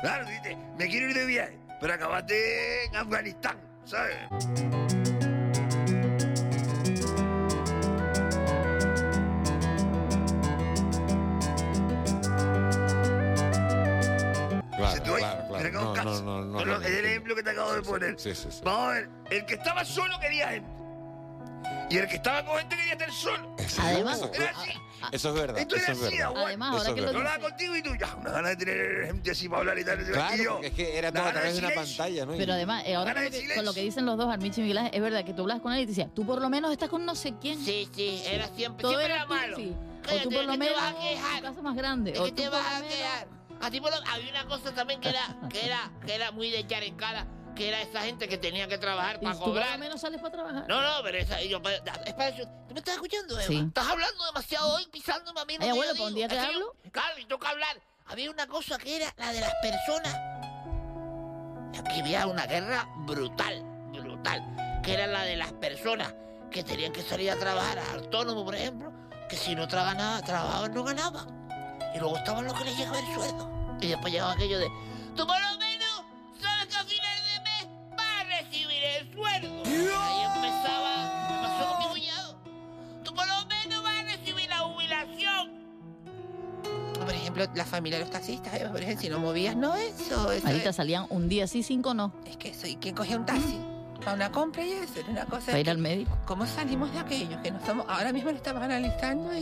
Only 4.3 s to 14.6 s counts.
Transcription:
4.40 cello B2, harmonium B3, shaker
4.56 nylon-string guitar C#3, shaker
4.72 nylon-string guitar D3
4.88 nylon-string guitar F#3, shaker
5.05 nylon-string guitar B3, shaker
5.21 nylon-string guitar C#4, shaker
5.54 nylon-string guitar C#3, shaker
5.70 nylon-string guitar D3, shaker
5.86 nylon-string guitar F#3, shaker
6.03 nylon-string guitar B3
6.19 nylon-string guitar C#4, shaker
6.36 shaker
6.51 nylon-string guitar C#3, shaker
6.58 shaker
6.63 shaker
6.68 nylon-string guitar D3, shaker
6.74 shaker
6.80 shaker
6.84 nylon-string guitar F#3, shaker
6.96 shaker
7.00 cello E2, harmonium D3 G3 E4, nylon-string guitar B3, clarinet G4, shaker
7.07 shaker
7.16 nylon-string guitar G3, shaker
7.49 nylon-string guitar D3, shaker
7.66 nylon-string guitar E3, clarinet A4, shaker
7.82 nylon-string guitar G3, shaker
7.98 nylon-string guitar B3, clarinet B4
8.14 nylon-string guitar G3, shaker
8.31 clarinet C#5, shaker
8.47 nylon-string guitar D3, shaker
8.63 nylon-string guitar E3, clarinet B4
8.79 nylon-string guitar G3, shaker
8.96 nylon-string guitar B3, shaker
9.12 nylon-string guitar G3, shaker
9.45 nylon-string guitar D3, shaker
9.61 nylon-string guitar E3, shaker
9.77 nylon-string guitar G3, shaker
9.94 nylon-string guitar B3
10.10 nylon-string guitar G3, shaker
10.28 shaker
10.43 nylon-string guitar D3, shaker
10.59 nylon-string guitar E3
10.75 nylon-string guitar G3, shaker
10.92 nylon-string guitar B3, shaker
11.08 nylon-string guitar G3, shaker
11.41 nylon-string guitar D3, shaker
11.57 nylon-string guitar E3, shaker
11.73 nylon-string guitar G3, shaker
11.89 nylon-string guitar B3
12.05 nylon-string guitar G3, shaker
12.22 cello G2, harmonium B3 G4, clarinet B4, shaker
12.38 nylon-string guitar D3, shaker
12.54 nylon-string guitar G3
12.71 nylon-string guitar B3, shaker
12.87 nylon-string guitar D4, shaker
13.03 nylon-string guitar B3, shaker
13.20 clarinet D5
13.36 nylon-string guitar D3, shaker
13.52 nylon-string guitar G3, clarinet E5, shaker
13.69 nylon-string guitar B3, shaker
13.85 nylon-string guitar D4, clarinet D5
14.01 nylon-string guitar B3, shaker
14.19 shaker
14.34 nylon-string guitar D3, shaker
14.50 nylon-string guitar G3

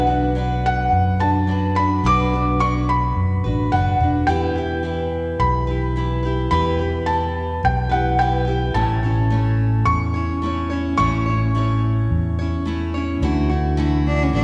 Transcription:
Already playing: fingered electric bass B1, felt piano F#5
0.07 steel-string acoustic guitar D4 F#4 B4
0.35 steel-string acoustic guitar F#3 D4 F#4 B4
0.66 felt piano F#5
0.92 fingered electric bass F#2
1.20 steel-string acoustic guitar D4 F#4 B4, felt piano A5
1.47 steel-string acoustic guitar F#3 D4 F#4 B4
1.75 steel-string acoustic guitar D4 F#4 B4, felt piano B5
2.03 fingered electric bass B1, steel-string acoustic guitar B2 F#3 D4 F#4 B4, felt piano D6
2.32 steel-string acoustic guitar D4 F#4 B4
2.60 steel-string acoustic guitar F#3 D4 F#4 B4, felt piano C#6
2.89 felt piano B5
3.16 fingered electric bass F#2
3.44 fingered electric bass A1, steel-string acoustic guitar D4 F#4 B4
3.72 fingered electric bass F#1, steel-string acoustic guitar F#3 D4 F#4, felt piano F#5
3.76 steel-string acoustic guitar B4
3.99 fingered electric bass E1, steel-string acoustic guitar F#4 B4
4.04 steel-string acoustic guitar D4
4.27 fingered electric bass E2, steel-string acoustic guitar E3 E4 G4 B4, felt piano G5
4.55 steel-string acoustic guitar E4 G4 B4
4.83 steel-string acoustic guitar E3 E4 G4 B4
5.39 fingered electric bass B1, felt piano B5
5.67 steel-string acoustic guitar E4 G4 B4
5.96 steel-string acoustic guitar E3 E4 G4 B4
6.23 steel-string acoustic guitar E4 G4 B4
6.51 fingered electric bass E2, steel-string acoustic guitar E3 E4 G4 B4, felt piano B5
6.79 steel-string acoustic guitar E4 G4 B4
7.06 steel-string acoustic guitar E3 E4 G4 B4, felt piano A5
7.64 fingered electric bass B1, felt piano G5
7.89 steel-string acoustic guitar E4 G4 B4, felt piano F#5
8.18 steel-string acoustic guitar E3 E4 G4 B4, felt piano G5
8.45 steel-string acoustic guitar E4 G4 B4
8.74 fingered electric bass A1, steel-string acoustic guitar A3 C#4 E4 C#5, felt piano A5
9.03 steel-string acoustic guitar C#4 E4 C#5
9.30 steel-string acoustic guitar A3 C#4 E4 C#5
9.85 fingered electric bass E2, felt piano C#6
10.14 steel-string acoustic guitar C#4 E4 C#5
10.42 steel-string acoustic guitar A3 C#4 E4 C#5
10.70 steel-string acoustic guitar C#4 E4 C#5
10.97 fingered electric bass A1, steel-string acoustic guitar A3 C#4 E4 C#5, felt piano C#6
11.26 steel-string acoustic guitar C#4 E4 C#5
11.55 steel-string acoustic guitar A3 C#4 E4 C#5
12.11 fingered electric bass E2
12.39 steel-string acoustic guitar C#4 E4 C#5
12.66 steel-string acoustic guitar A3 C#4 E4 C#5
12.94 steel-string acoustic guitar C#4 E4 C#5
13.21 fingered electric bass D2, steel-string acoustic guitar D3 E3 A3 E4 F#4
13.49 steel-string acoustic guitar A3 E4 F#4
13.77 steel-string acoustic guitar D3 E3 A3 E4 F#4
14.07 cello D4
14.23 cello C#4
14.33 fingered electric bass A1, steel-string acoustic guitar E3 A3 E4 F#4, cello D4

